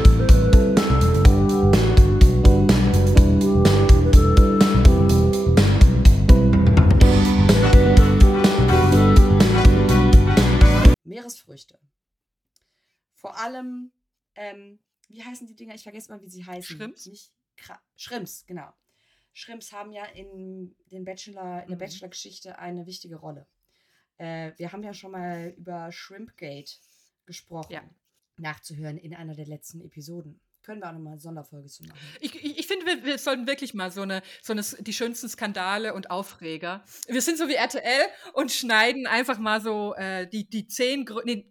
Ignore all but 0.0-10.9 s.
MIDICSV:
0, 0, Header, 1, 7, 480
1, 0, Start_track
1, 0, Key_signature, 1, "major"
1, 0, Tempo, 480000
1, 1251, Time_signature, 4, 2, 24, 8
1, 10942, End_track
2, 0, Start_track
2, 0, Title_t, "Alto flute"
2, 0, Program_c, 0, 73
2, 0, Note_on_c, 0, 69, 104
2, 194, Note_on_c, 0, 72, 96
2, 209, Note_off_c, 0, 69, 0
2, 299, Note_on_c, 0, 71, 100
2, 314, Note_off_c, 0, 72, 0
2, 769, Note_on_c, 0, 69, 96
2, 784, Note_off_c, 0, 71, 0
2, 1259, Note_on_c, 0, 67, 91
2, 1274, Note_off_c, 0, 69, 0
2, 1741, Note_on_c, 0, 66, 88
2, 1756, Note_off_c, 0, 67, 0
2, 2696, Note_off_c, 0, 66, 0
2, 3417, Note_on_c, 0, 67, 99
2, 3986, Note_off_c, 0, 67, 0
2, 4037, Note_on_c, 0, 71, 103
2, 4131, Note_off_c, 0, 71, 0
2, 4138, Note_on_c, 0, 69, 100
2, 4872, Note_on_c, 0, 67, 84
2, 4886, Note_off_c, 0, 69, 0
2, 5581, Note_off_c, 0, 67, 0
2, 7508, Note_on_c, 0, 71, 116
2, 7981, Note_on_c, 0, 69, 98
2, 7996, Note_off_c, 0, 71, 0
2, 8218, Note_on_c, 0, 67, 102
2, 8233, Note_off_c, 0, 69, 0
2, 8701, Note_on_c, 0, 66, 88
2, 8716, Note_off_c, 0, 67, 0
2, 8939, Note_on_c, 0, 69, 105
2, 8954, Note_off_c, 0, 66, 0
2, 9175, Note_on_c, 0, 67, 93
2, 9190, Note_off_c, 0, 69, 0
2, 9408, Note_on_c, 0, 66, 91
2, 9423, Note_off_c, 0, 67, 0
2, 10610, Note_off_c, 0, 66, 0
2, 10942, End_track
3, 0, Start_track
3, 0, Title_t, "Horn section"
3, 0, Program_c, 1, 61
3, 7626, Note_on_c, 1, 50, 95
3, 7626, Note_on_c, 1, 59, 94
3, 7626, Note_on_c, 1, 66, 104
3, 7694, Note_off_c, 1, 50, 0
3, 7694, Note_off_c, 1, 59, 0
3, 7694, Note_off_c, 1, 66, 0
3, 7971, Note_on_c, 1, 66, 97
3, 7972, Note_on_c, 1, 50, 83
3, 7973, Note_on_c, 1, 59, 91
3, 8083, Note_off_c, 1, 66, 0
3, 8084, Note_off_c, 1, 50, 0
3, 8085, Note_off_c, 1, 59, 0
3, 8343, Note_on_c, 1, 55, 78
3, 8343, Note_on_c, 1, 66, 77
3, 8343, Note_on_c, 1, 71, 82
3, 8435, Note_off_c, 1, 55, 0
3, 8435, Note_off_c, 1, 66, 0
3, 8435, Note_off_c, 1, 71, 0
3, 8689, Note_on_c, 1, 71, 105
3, 8690, Note_on_c, 1, 55, 100
3, 8690, Note_on_c, 1, 66, 91
3, 8843, Note_off_c, 1, 55, 0
3, 8843, Note_off_c, 1, 66, 0
3, 8843, Note_off_c, 1, 71, 0
3, 9538, Note_on_c, 1, 55, 89
3, 9539, Note_on_c, 1, 66, 95
3, 9540, Note_on_c, 1, 71, 106
3, 9609, Note_off_c, 1, 55, 0
3, 9609, Note_off_c, 1, 66, 0
3, 9610, Note_off_c, 1, 71, 0
3, 9885, Note_on_c, 1, 71, 98
3, 9887, Note_on_c, 1, 55, 87
3, 9887, Note_on_c, 1, 66, 90
3, 10000, Note_off_c, 1, 71, 0
3, 10001, Note_off_c, 1, 55, 0
3, 10001, Note_off_c, 1, 66, 0
3, 10264, Note_on_c, 1, 66, 81
3, 10264, Note_on_c, 1, 71, 90
3, 10265, Note_on_c, 1, 55, 76
3, 10355, Note_off_c, 1, 66, 0
3, 10356, Note_off_c, 1, 55, 0
3, 10356, Note_off_c, 1, 71, 0
3, 10609, Note_on_c, 1, 54, 96
3, 10609, Note_on_c, 1, 62, 100
3, 10609, Note_on_c, 1, 71, 111
3, 10926, Note_off_c, 1, 54, 0
3, 10926, Note_off_c, 1, 62, 0
3, 10926, Note_off_c, 1, 71, 0
3, 10942, End_track
4, 0, Start_track
4, 0, Title_t, "FM electric piano"
4, 0, Program_c, 2, 5
4, 0, Control_c, 2, 64, 127
4, 0, Note_on_c, 2, 55, 84
4, 0, Note_on_c, 2, 60, 74
4, 0, Note_on_c, 2, 64, 77
4, 0, Note_on_c, 2, 69, 89
4, 525, Note_off_c, 2, 55, 0
4, 525, Note_off_c, 2, 60, 0
4, 525, Note_on_c, 2, 55, 69
4, 525, Note_on_c, 2, 60, 66
4, 532, Note_off_c, 2, 64, 0
4, 532, Note_on_c, 2, 64, 68
4, 534, Note_off_c, 2, 69, 0
4, 534, Note_on_c, 2, 69, 80
4, 1053, Note_off_c, 2, 55, 0
4, 1053, Note_off_c, 2, 60, 0
4, 1056, Note_off_c, 2, 64, 0
4, 1057, Note_off_c, 2, 69, 0
4, 1239, Note_on_c, 2, 55, 72
4, 1246, Note_on_c, 2, 62, 67
4, 1247, Note_on_c, 2, 78, 64
4, 1252, Note_on_c, 2, 71, 77
4, 1265, Control_c, 2, 64, 0
4, 1461, Control_c, 2, 64, 127
4, 1942, Note_off_c, 2, 55, 0
4, 1945, Note_off_c, 2, 62, 0
4, 1946, Note_off_c, 2, 78, 0
4, 1948, Note_off_c, 2, 71, 0
4, 2435, Note_on_c, 2, 55, 89
4, 2440, Note_on_c, 2, 62, 82
4, 2442, Note_on_c, 2, 66, 85
4, 2450, Note_on_c, 2, 71, 96
4, 2968, Note_off_c, 2, 55, 0
4, 2970, Note_off_c, 2, 62, 0
4, 2971, Note_off_c, 2, 66, 0
4, 2975, Note_off_c, 2, 71, 0
4, 3152, Note_on_c, 2, 55, 86
4, 3155, Note_on_c, 2, 62, 80
4, 3156, Note_on_c, 2, 64, 79
4, 3164, Note_on_c, 2, 71, 97
4, 3184, Control_c, 2, 64, 0
4, 3347, Control_c, 2, 64, 127
4, 3858, Note_off_c, 2, 55, 0
4, 3860, Note_off_c, 2, 62, 0
4, 3860, Note_off_c, 2, 64, 0
4, 3864, Note_off_c, 2, 71, 0
4, 4364, Note_on_c, 2, 55, 80
4, 4368, Note_on_c, 2, 62, 69
4, 4371, Note_on_c, 2, 64, 69
4, 4377, Note_on_c, 2, 71, 79
4, 4833, Note_off_c, 2, 55, 0
4, 4840, Note_off_c, 2, 64, 0
4, 4843, Note_off_c, 2, 71, 0
4, 4845, Note_on_c, 2, 55, 70
4, 4850, Note_off_c, 2, 62, 0
4, 4850, Note_on_c, 2, 60, 67
4, 4852, Note_on_c, 2, 64, 70
4, 4855, Note_on_c, 2, 71, 82
4, 4865, Control_c, 2, 64, 0
4, 5027, Control_c, 2, 64, 127
4, 5621, Note_off_c, 2, 55, 0
4, 5624, Note_off_c, 2, 60, 0
4, 5625, Note_off_c, 2, 64, 0
4, 5626, Note_off_c, 2, 71, 0
4, 6282, Note_on_c, 2, 55, 85
4, 6284, Note_on_c, 2, 60, 79
4, 6288, Note_on_c, 2, 64, 87
4, 6293, Note_on_c, 2, 71, 101
4, 6812, Note_off_c, 2, 55, 0
4, 6812, Note_off_c, 2, 60, 0
4, 6814, Note_off_c, 2, 64, 0
4, 6817, Note_off_c, 2, 71, 0
4, 7003, Note_on_c, 2, 55, 86
4, 7006, Note_on_c, 2, 59, 83
4, 7010, Note_on_c, 2, 66, 80
4, 7011, Note_on_c, 2, 62, 83
4, 7016, Note_on_c, 2, 71, 96
4, 7025, Control_c, 2, 64, 0
4, 7199, Control_c, 2, 64, 127
4, 7532, Note_off_c, 2, 55, 0
4, 7533, Note_off_c, 2, 59, 0
4, 7536, Note_off_c, 2, 62, 0
4, 7536, Note_off_c, 2, 66, 0
4, 7538, Note_off_c, 2, 71, 0
4, 7719, Note_on_c, 2, 55, 69
4, 7723, Note_on_c, 2, 59, 66
4, 7725, Note_on_c, 2, 62, 67
4, 7727, Note_on_c, 2, 66, 69
4, 7733, Note_on_c, 2, 71, 82
4, 7821, Note_off_c, 2, 55, 0
4, 7822, Note_off_c, 2, 59, 0
4, 7824, Note_off_c, 2, 62, 0
4, 7824, Note_off_c, 2, 66, 0
4, 7828, Note_off_c, 2, 71, 0
4, 7848, Note_on_c, 2, 55, 75
4, 7851, Note_on_c, 2, 59, 70
4, 7854, Note_on_c, 2, 62, 70
4, 7858, Note_on_c, 2, 78, 69
4, 7863, Note_on_c, 2, 71, 85
4, 8548, Note_off_c, 2, 55, 0
4, 8549, Note_off_c, 2, 59, 0
4, 8550, Note_off_c, 2, 62, 0
4, 8552, Note_off_c, 2, 78, 0
4, 8554, Note_off_c, 2, 71, 0
4, 8912, Note_on_c, 2, 55, 71
4, 8916, Note_on_c, 2, 59, 66
4, 8916, Note_on_c, 2, 62, 67
4, 8920, Note_on_c, 2, 66, 65
4, 8924, Note_on_c, 2, 71, 82
4, 9446, Note_off_c, 2, 55, 0
4, 9448, Note_off_c, 2, 59, 0
4, 9448, Note_off_c, 2, 62, 0
4, 9451, Note_off_c, 2, 66, 0
4, 9452, Note_off_c, 2, 71, 0
4, 9636, Note_on_c, 2, 55, 77
4, 9638, Note_on_c, 2, 59, 70
4, 9642, Note_on_c, 2, 62, 66
4, 9644, Note_on_c, 2, 66, 65
4, 9649, Note_on_c, 2, 71, 80
4, 9739, Note_off_c, 2, 55, 0
4, 9740, Note_off_c, 2, 59, 0
4, 9742, Note_off_c, 2, 62, 0
4, 9743, Note_off_c, 2, 66, 0
4, 9746, Note_off_c, 2, 71, 0
4, 9765, Note_on_c, 2, 55, 77
4, 9770, Note_on_c, 2, 59, 71
4, 9771, Note_on_c, 2, 62, 72
4, 9777, Note_on_c, 2, 66, 71
4, 9779, Note_on_c, 2, 71, 85
4, 10466, Note_off_c, 2, 55, 0
4, 10468, Note_off_c, 2, 59, 0
4, 10469, Note_off_c, 2, 62, 0
4, 10472, Note_off_c, 2, 66, 0
4, 10472, Note_off_c, 2, 71, 0
4, 10838, Note_on_c, 2, 57, 86
4, 10840, Note_on_c, 2, 59, 82
4, 10844, Note_on_c, 2, 62, 83
4, 10846, Note_on_c, 2, 66, 84
4, 10850, Note_on_c, 2, 71, 97
4, 10864, Control_c, 2, 64, 0
4, 10942, Note_off_c, 2, 57, 0
4, 10942, Note_off_c, 2, 59, 0
4, 10942, Note_off_c, 2, 62, 0
4, 10942, Note_off_c, 2, 66, 0
4, 10942, Note_off_c, 2, 71, 0
4, 10942, End_track
5, 0, Start_track
5, 0, Title_t, "Overdriven electric guitar"
5, 0, Program_c, 3, 29
5, 7005, Note_on_c, 3, 55, 84
5, 7019, Note_on_c, 3, 62, 82
5, 7028, Note_on_c, 3, 67, 97
5, 7713, Note_off_c, 3, 67, 0
5, 7725, Note_on_c, 3, 67, 56
5, 7728, Note_off_c, 3, 55, 0
5, 7757, Note_off_c, 3, 62, 0
5, 7761, Note_on_c, 3, 62, 43
5, 7958, Note_on_c, 3, 55, 66
5, 7963, Note_off_c, 3, 62, 0
5, 7968, Note_off_c, 3, 67, 0
5, 7975, Note_on_c, 3, 62, 64
5, 7990, Note_on_c, 3, 67, 72
5, 8427, Note_off_c, 3, 55, 0
5, 8439, Note_on_c, 3, 55, 61
5, 8459, Note_off_c, 3, 62, 0
5, 8461, Note_off_c, 3, 67, 0
5, 8463, Note_on_c, 3, 62, 67
5, 8476, Note_on_c, 3, 67, 73
5, 8912, Note_off_c, 3, 55, 0
5, 8924, Note_on_c, 3, 55, 80
5, 8935, Note_off_c, 3, 62, 0
5, 8936, Note_off_c, 3, 67, 0
5, 8939, Note_on_c, 3, 62, 80
5, 8948, Note_on_c, 3, 67, 81
5, 9627, Note_off_c, 3, 67, 0
5, 9639, Note_on_c, 3, 67, 54
5, 9648, Note_off_c, 3, 55, 0
5, 9674, Note_off_c, 3, 62, 0
5, 9678, Note_on_c, 3, 62, 45
5, 9883, Note_on_c, 3, 55, 66
5, 9885, Note_off_c, 3, 67, 0
5, 9888, Note_off_c, 3, 62, 0
5, 9900, Note_on_c, 3, 62, 64
5, 10349, Note_off_c, 3, 55, 0
5, 10361, Note_on_c, 3, 55, 65
5, 10377, Note_off_c, 3, 62, 0
5, 10381, Note_on_c, 3, 62, 71
5, 10397, Note_on_c, 3, 67, 76
5, 10835, Note_on_c, 3, 47, 90
5, 10846, Note_off_c, 3, 55, 0
5, 10863, Note_on_c, 3, 54, 100
5, 10864, Note_off_c, 3, 67, 0
5, 10885, Note_off_c, 3, 62, 0
5, 10889, Note_on_c, 3, 59, 102
5, 10942, Note_off_c, 3, 47, 0
5, 10942, Note_off_c, 3, 54, 0
5, 10942, Note_off_c, 3, 59, 0
5, 10942, End_track
6, 0, Start_track
6, 0, Title_t, "Picked electric bass"
6, 0, Program_c, 4, 34
6, 51, Note_on_c, 4, 33, 83
6, 231, Note_off_c, 4, 33, 0
6, 288, Note_on_c, 4, 33, 92
6, 469, Note_off_c, 4, 33, 0
6, 897, Note_on_c, 4, 36, 82
6, 981, Note_off_c, 4, 36, 0
6, 1005, Note_on_c, 4, 28, 79
6, 1106, Note_off_c, 4, 28, 0
6, 1141, Note_on_c, 4, 30, 85
6, 1223, Note_off_c, 4, 30, 0
6, 1249, Note_on_c, 4, 31, 100
6, 1430, Note_off_c, 4, 31, 0
6, 1625, Note_on_c, 4, 31, 90
6, 1706, Note_off_c, 4, 31, 0
6, 1732, Note_on_c, 4, 33, 86
6, 1912, Note_off_c, 4, 33, 0
6, 1974, Note_on_c, 4, 31, 87
6, 2153, Note_off_c, 4, 31, 0
6, 2212, Note_on_c, 4, 35, 86
6, 2392, Note_off_c, 4, 35, 0
6, 2452, Note_on_c, 4, 31, 83
6, 2632, Note_off_c, 4, 31, 0
6, 2691, Note_on_c, 4, 35, 92
6, 2871, Note_off_c, 4, 35, 0
6, 2929, Note_on_c, 4, 30, 89
6, 3110, Note_off_c, 4, 30, 0
6, 3173, Note_on_c, 4, 28, 102
6, 3352, Note_off_c, 4, 28, 0
6, 3546, Note_on_c, 4, 28, 93
6, 3626, Note_off_c, 4, 28, 0
6, 3651, Note_on_c, 4, 31, 93
6, 3831, Note_off_c, 4, 31, 0
6, 3890, Note_on_c, 4, 28, 88
6, 4070, Note_off_c, 4, 28, 0
6, 4132, Note_on_c, 4, 28, 100
6, 4312, Note_off_c, 4, 28, 0
6, 4742, Note_on_c, 4, 35, 103
6, 4824, Note_off_c, 4, 35, 0
6, 4852, Note_on_c, 4, 28, 94
6, 4951, Note_off_c, 4, 28, 0
6, 4984, Note_on_c, 4, 30, 89
6, 5065, Note_off_c, 4, 30, 0
6, 5094, Note_on_c, 4, 28, 98
6, 5273, Note_off_c, 4, 28, 0
6, 5462, Note_on_c, 4, 28, 88
6, 5543, Note_off_c, 4, 28, 0
6, 5568, Note_on_c, 4, 31, 98
6, 5749, Note_off_c, 4, 31, 0
6, 5813, Note_on_c, 4, 35, 91
6, 5992, Note_off_c, 4, 35, 0
6, 6051, Note_on_c, 4, 31, 102
6, 6231, Note_off_c, 4, 31, 0
6, 6292, Note_on_c, 4, 35, 92
6, 6529, Note_on_c, 4, 28, 95
6, 6544, Note_off_c, 4, 35, 0
6, 6710, Note_off_c, 4, 28, 0
6, 6769, Note_on_c, 4, 30, 90
6, 6950, Note_off_c, 4, 30, 0
6, 7014, Note_on_c, 4, 31, 96
6, 7193, Note_off_c, 4, 31, 0
6, 7382, Note_on_c, 4, 31, 90
6, 7464, Note_off_c, 4, 31, 0
6, 7490, Note_on_c, 4, 33, 94
6, 7670, Note_off_c, 4, 33, 0
6, 7730, Note_on_c, 4, 31, 87
6, 7911, Note_off_c, 4, 31, 0
6, 7970, Note_on_c, 4, 31, 96
6, 8150, Note_off_c, 4, 31, 0
6, 8584, Note_on_c, 4, 35, 101
6, 8665, Note_off_c, 4, 35, 0
6, 8689, Note_on_c, 4, 28, 89
6, 8789, Note_off_c, 4, 28, 0
6, 8821, Note_on_c, 4, 30, 82
6, 8903, Note_off_c, 4, 30, 0
6, 8932, Note_on_c, 4, 31, 109
6, 9112, Note_off_c, 4, 31, 0
6, 9302, Note_on_c, 4, 31, 100
6, 9384, Note_off_c, 4, 31, 0
6, 9411, Note_on_c, 4, 33, 87
6, 9591, Note_off_c, 4, 33, 0
6, 9649, Note_on_c, 4, 31, 86
6, 9830, Note_off_c, 4, 31, 0
6, 9892, Note_on_c, 4, 35, 92
6, 10072, Note_off_c, 4, 35, 0
6, 10129, Note_on_c, 4, 31, 93
6, 10310, Note_off_c, 4, 31, 0
6, 10373, Note_on_c, 4, 35, 98
6, 10552, Note_off_c, 4, 35, 0
6, 10612, Note_on_c, 4, 33, 85
6, 10792, Note_off_c, 4, 33, 0
6, 10851, Note_on_c, 4, 35, 107
6, 10942, Note_off_c, 4, 35, 0
6, 10942, End_track
7, 0, Start_track
7, 0, Title_t, "Drums"
7, 49, Note_on_c, 9, 36, 98
7, 50, Note_on_c, 9, 42, 69
7, 149, Note_off_c, 9, 36, 0
7, 151, Note_off_c, 9, 42, 0
7, 288, Note_on_c, 9, 36, 94
7, 288, Note_on_c, 9, 42, 84
7, 387, Note_off_c, 9, 42, 0
7, 388, Note_off_c, 9, 36, 0
7, 528, Note_on_c, 9, 42, 66
7, 529, Note_on_c, 9, 36, 96
7, 628, Note_off_c, 9, 42, 0
7, 629, Note_off_c, 9, 36, 0
7, 769, Note_on_c, 9, 38, 113
7, 769, Note_on_c, 9, 42, 84
7, 869, Note_off_c, 9, 38, 0
7, 869, Note_off_c, 9, 42, 0
7, 1012, Note_on_c, 9, 42, 72
7, 1112, Note_off_c, 9, 42, 0
7, 1144, Note_on_c, 9, 42, 51
7, 1244, Note_off_c, 9, 42, 0
7, 1250, Note_on_c, 9, 36, 117
7, 1253, Note_on_c, 9, 42, 93
7, 1350, Note_off_c, 9, 36, 0
7, 1353, Note_off_c, 9, 42, 0
7, 1492, Note_on_c, 9, 42, 70
7, 1592, Note_off_c, 9, 42, 0
7, 1731, Note_on_c, 9, 42, 77
7, 1733, Note_on_c, 9, 38, 98
7, 1831, Note_off_c, 9, 42, 0
7, 1833, Note_off_c, 9, 38, 0
7, 1972, Note_on_c, 9, 36, 96
7, 1978, Note_on_c, 9, 42, 73
7, 2072, Note_off_c, 9, 36, 0
7, 2078, Note_off_c, 9, 42, 0
7, 2210, Note_on_c, 9, 36, 96
7, 2212, Note_on_c, 9, 42, 84
7, 2310, Note_off_c, 9, 36, 0
7, 2312, Note_off_c, 9, 42, 0
7, 2451, Note_on_c, 9, 36, 97
7, 2451, Note_on_c, 9, 42, 64
7, 2551, Note_off_c, 9, 36, 0
7, 2551, Note_off_c, 9, 42, 0
7, 2691, Note_on_c, 9, 38, 112
7, 2691, Note_on_c, 9, 42, 87
7, 2791, Note_off_c, 9, 38, 0
7, 2791, Note_off_c, 9, 42, 0
7, 2936, Note_on_c, 9, 42, 69
7, 3036, Note_off_c, 9, 42, 0
7, 3066, Note_on_c, 9, 42, 49
7, 3166, Note_off_c, 9, 42, 0
7, 3172, Note_on_c, 9, 36, 117
7, 3174, Note_on_c, 9, 42, 92
7, 3272, Note_off_c, 9, 36, 0
7, 3274, Note_off_c, 9, 42, 0
7, 3409, Note_on_c, 9, 42, 72
7, 3509, Note_off_c, 9, 42, 0
7, 3650, Note_on_c, 9, 42, 83
7, 3652, Note_on_c, 9, 38, 101
7, 3653, Note_on_c, 9, 54, 59
7, 3750, Note_off_c, 9, 42, 0
7, 3752, Note_off_c, 9, 38, 0
7, 3753, Note_off_c, 9, 54, 0
7, 3891, Note_on_c, 9, 36, 99
7, 3894, Note_on_c, 9, 42, 72
7, 3991, Note_off_c, 9, 36, 0
7, 3994, Note_off_c, 9, 42, 0
7, 4131, Note_on_c, 9, 36, 91
7, 4132, Note_on_c, 9, 42, 81
7, 4231, Note_off_c, 9, 36, 0
7, 4232, Note_off_c, 9, 42, 0
7, 4368, Note_on_c, 9, 42, 71
7, 4371, Note_on_c, 9, 36, 95
7, 4468, Note_off_c, 9, 42, 0
7, 4471, Note_off_c, 9, 36, 0
7, 4606, Note_on_c, 9, 38, 120
7, 4606, Note_on_c, 9, 42, 86
7, 4607, Note_on_c, 9, 54, 67
7, 4706, Note_off_c, 9, 38, 0
7, 4706, Note_off_c, 9, 42, 0
7, 4707, Note_off_c, 9, 54, 0
7, 4850, Note_on_c, 9, 36, 111
7, 4852, Note_on_c, 9, 42, 76
7, 4950, Note_off_c, 9, 36, 0
7, 4952, Note_off_c, 9, 42, 0
7, 5093, Note_on_c, 9, 42, 90
7, 5193, Note_off_c, 9, 42, 0
7, 5331, Note_on_c, 9, 42, 80
7, 5431, Note_off_c, 9, 42, 0
7, 5572, Note_on_c, 9, 42, 86
7, 5573, Note_on_c, 9, 38, 104
7, 5575, Note_on_c, 9, 54, 62
7, 5672, Note_off_c, 9, 42, 0
7, 5673, Note_off_c, 9, 38, 0
7, 5675, Note_off_c, 9, 54, 0
7, 5811, Note_on_c, 9, 36, 95
7, 5815, Note_on_c, 9, 42, 76
7, 5911, Note_off_c, 9, 36, 0
7, 5915, Note_off_c, 9, 42, 0
7, 6052, Note_on_c, 9, 36, 93
7, 6056, Note_on_c, 9, 42, 92
7, 6152, Note_off_c, 9, 36, 0
7, 6156, Note_off_c, 9, 42, 0
7, 6291, Note_on_c, 9, 42, 69
7, 6292, Note_on_c, 9, 36, 99
7, 6391, Note_off_c, 9, 42, 0
7, 6392, Note_off_c, 9, 36, 0
7, 6531, Note_on_c, 9, 48, 61
7, 6631, Note_off_c, 9, 48, 0
7, 6665, Note_on_c, 9, 47, 60
7, 6765, Note_off_c, 9, 47, 0
7, 6770, Note_on_c, 9, 45, 97
7, 6870, Note_off_c, 9, 45, 0
7, 6906, Note_on_c, 9, 43, 95
7, 7006, Note_off_c, 9, 43, 0
7, 7012, Note_on_c, 9, 36, 118
7, 7013, Note_on_c, 9, 49, 99
7, 7112, Note_off_c, 9, 36, 0
7, 7113, Note_off_c, 9, 49, 0
7, 7250, Note_on_c, 9, 42, 75
7, 7350, Note_off_c, 9, 42, 0
7, 7489, Note_on_c, 9, 42, 84
7, 7490, Note_on_c, 9, 38, 105
7, 7492, Note_on_c, 9, 54, 66
7, 7589, Note_off_c, 9, 42, 0
7, 7590, Note_off_c, 9, 38, 0
7, 7592, Note_off_c, 9, 54, 0
7, 7730, Note_on_c, 9, 36, 99
7, 7730, Note_on_c, 9, 42, 75
7, 7830, Note_off_c, 9, 36, 0
7, 7830, Note_off_c, 9, 42, 0
7, 7968, Note_on_c, 9, 42, 92
7, 7969, Note_on_c, 9, 36, 100
7, 8068, Note_off_c, 9, 42, 0
7, 8069, Note_off_c, 9, 36, 0
7, 8202, Note_on_c, 9, 42, 66
7, 8208, Note_on_c, 9, 36, 93
7, 8302, Note_off_c, 9, 42, 0
7, 8308, Note_off_c, 9, 36, 0
7, 8441, Note_on_c, 9, 42, 89
7, 8442, Note_on_c, 9, 38, 121
7, 8442, Note_on_c, 9, 54, 71
7, 8541, Note_off_c, 9, 42, 0
7, 8542, Note_off_c, 9, 38, 0
7, 8542, Note_off_c, 9, 54, 0
7, 8682, Note_on_c, 9, 46, 70
7, 8782, Note_off_c, 9, 46, 0
7, 8922, Note_on_c, 9, 42, 98
7, 9022, Note_off_c, 9, 42, 0
7, 9161, Note_on_c, 9, 42, 79
7, 9167, Note_on_c, 9, 36, 88
7, 9261, Note_off_c, 9, 42, 0
7, 9267, Note_off_c, 9, 36, 0
7, 9402, Note_on_c, 9, 42, 87
7, 9404, Note_on_c, 9, 38, 106
7, 9406, Note_on_c, 9, 54, 63
7, 9502, Note_off_c, 9, 42, 0
7, 9504, Note_off_c, 9, 38, 0
7, 9506, Note_off_c, 9, 54, 0
7, 9648, Note_on_c, 9, 36, 103
7, 9649, Note_on_c, 9, 42, 77
7, 9748, Note_off_c, 9, 36, 0
7, 9749, Note_off_c, 9, 42, 0
7, 9887, Note_on_c, 9, 42, 94
7, 9987, Note_off_c, 9, 42, 0
7, 10127, Note_on_c, 9, 42, 68
7, 10129, Note_on_c, 9, 36, 92
7, 10227, Note_off_c, 9, 42, 0
7, 10229, Note_off_c, 9, 36, 0
7, 10370, Note_on_c, 9, 38, 121
7, 10370, Note_on_c, 9, 42, 90
7, 10371, Note_on_c, 9, 54, 65
7, 10470, Note_off_c, 9, 38, 0
7, 10470, Note_off_c, 9, 42, 0
7, 10471, Note_off_c, 9, 54, 0
7, 10609, Note_on_c, 9, 46, 73
7, 10611, Note_on_c, 9, 36, 95
7, 10709, Note_off_c, 9, 46, 0
7, 10711, Note_off_c, 9, 36, 0
7, 10850, Note_on_c, 9, 36, 114
7, 10850, Note_on_c, 9, 42, 97
7, 10942, Note_off_c, 9, 36, 0
7, 10942, Note_off_c, 9, 42, 0
7, 10942, End_track
0, 0, End_of_file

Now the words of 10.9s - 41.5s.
Meeresfrüchte. Vor allem, ähm, wie heißen die Dinger? Ich vergesse mal, wie sie heißen. Nicht Kra Shrimps, genau. Shrimps haben ja in, den Bachelor, in der Mhm. Bachelor-Geschichte eine wichtige Rolle. Äh, wir haben ja schon mal über Shrimpgate gesprochen. Ja. Nachzuhören in einer der letzten Episoden. Können wir auch nochmal eine Sonderfolge zu machen. Ich, ich, ich finde, wir, wir sollten wirklich mal so eine, so eine, die schönsten Skandale und Aufreger. Wir sind so wie RTL und schneiden einfach mal so äh, die, die zehn, nee,